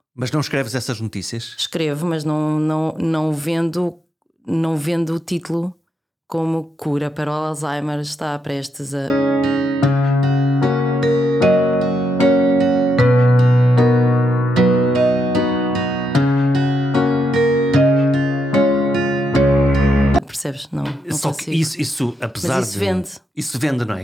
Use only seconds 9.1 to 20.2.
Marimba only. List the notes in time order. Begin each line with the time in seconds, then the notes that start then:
Already playing: C#5
11.03 A#4
11.42 D#5
12.20 C#5
12.99 B4
13.78 A#4
14.57 B4
14.96 D#5
17.36 A#4
17.76 D#5
18.54 C#5
19.36 C#5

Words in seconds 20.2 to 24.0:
Percebes? Não. não Só consigo. que isso, isso apesar Mas isso de. vende. Isso vende, não é?